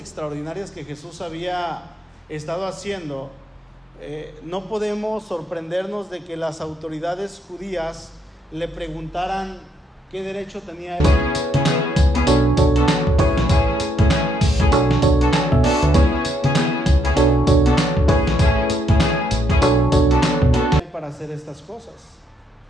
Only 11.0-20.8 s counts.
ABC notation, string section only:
X:1
M:4/4
L:1/16
Q:"Swing 16ths" 1/4=98
K:Bdor
V:1 name="String section"
[B,CEG] z2 [B,CEG] [B,CEG] z2 [B,CEG] z3 [B,DFA] z2 [A,CEG] z | [A,CEG] z2 [A,CEG] [A,CEG] z2 [A,CEG] z3 [B,DFA] z2 [B,DFA] z | [B,CEG] z2 [B,CEG] [B,CEG] z2 [B,CEG] z3 [B,DFA] z2 [A,CEG] z | [A,CEG] z2 [A,CEG] [A,CEG] z2 [A,CEG] z3 [B,DFA] z2 [B,DFA] z |]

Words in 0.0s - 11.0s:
extraordinarias que Jesús había estado haciendo, eh, no podemos sorprendernos de que las autoridades judías le preguntaran qué derecho tenía